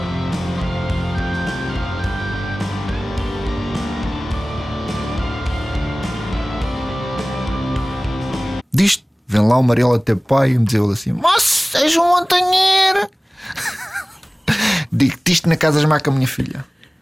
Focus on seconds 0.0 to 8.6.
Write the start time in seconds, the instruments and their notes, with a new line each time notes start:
Already playing: clean electric guitar F2, lead electric guitar E5
0.02 picked electric bass F1, distorted electric guitar F2 C3 F3, clean electric guitar C3
0.30 picked electric bass F1, distorted electric guitar F2 C3 F3, clean electric guitar F3, snare, open hi-hat
0.59 picked electric bass F1, distorted electric guitar F2 C3 F3, clean electric guitar A3, lead electric guitar F5, kick
0.88 picked electric bass F1, distorted electric guitar F2 C3 F3, clean electric guitar F4, kick, open hi-hat
1.15 distorted electric guitar F2 C3 F3, picked electric bass F2, clean electric guitar A3, lead electric guitar G5, kick
1.33 snare
1.46 picked electric bass C2, distorted electric guitar F2 C3 F3, clean electric guitar F4, snare, open hi-hat
1.70 lead electric guitar F5
1.74 picked electric bass F1, distorted electric guitar F2 C3 F3, clean electric guitar C4, kick
1.99 clean electric guitar G2, distorted electric guitar G2, lead electric guitar G5
2.04 picked electric bass G1, distorted electric guitar D3 G3, kick, open hi-hat
2.31 picked electric bass G1, distorted electric guitar G2 D3 G3, clean electric guitar D3
2.60 picked electric bass G1, distorted electric guitar G2 D3 G3, clean electric guitar G3, snare, open hi-hat
2.88 picked electric bass G1, distorted electric guitar G2 D3 G3, clean electric guitar A#3, lead electric guitar A5, kick
3.17 picked electric bass G1, distorted electric guitar G2 D3 G3, clean electric guitar G4, kick, open hi-hat
3.45 picked electric bass G1, distorted electric guitar G2 D3 G3, clean electric guitar A#3, lead electric guitar A#5, kick
3.74 picked electric bass D2, distorted electric guitar G2 D3 G3, clean electric guitar G4, snare, open hi-hat
4.03 picked electric bass D1, clean electric guitar D2, distorted electric guitar D2 A2 D3, lead electric guitar A5, kick
4.31 picked electric bass D1, distorted electric guitar D2 A2 D3, clean electric guitar D2, lead electric guitar D5, kick, open hi-hat
4.59 picked electric bass D1, distorted electric guitar D2 A2 D3, clean electric guitar A2
4.88 picked electric bass D1, distorted electric guitar D2 A2 D3, clean electric guitar A2, snare, open hi-hat
5.17 picked electric bass D1, distorted electric guitar D2 A2 D3, clean electric guitar D3, lead electric guitar F5, kick
5.45 picked electric bass D1, distorted electric guitar D2 A2 D3, clean electric guitar F4, kick, open hi-hat
5.73 distorted electric guitar D2 A2 D3, picked electric bass D2, clean electric guitar D3, kick
6.02 picked electric bass A1, distorted electric guitar D2 A2 D3, clean electric guitar F4, snare, open hi-hat
6.32 picked electric bass A1, distorted electric guitar D2 A2 D3, clean electric guitar A3, lead electric guitar E5, kick
6.60 picked electric bass C2, clean electric guitar C3, distorted electric guitar C3 G3 C4, lead electric guitar D5, kick, open hi-hat
6.88 picked electric bass C2, distorted electric guitar C3 G3 C4, clean electric guitar G3
7.16 picked electric bass C2, distorted electric guitar C3 G3 C4, clean electric guitar C4, snare, open hi-hat
7.45 picked electric bass C2, distorted electric guitar C3 G3 C4, clean electric guitar E4, kick
7.74 picked electric bass C2, distorted electric guitar C3 G3 C4, clean electric guitar C5, kick, open hi-hat
8.03 picked electric bass C2, distorted electric guitar C3 G3 C4, clean electric guitar E4, kick
8.20 snare
8.30 picked electric bass G1, distorted electric guitar C3 G3 C4, clean electric guitar C5, snare, open hi-hat
8.59 distorted electric guitar C3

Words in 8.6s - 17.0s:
Disto, vem lá o Marelo até pai e me dizeu assim: Moço, seja um montanheiro! Digo-te isto na casa esmaca, minha filha.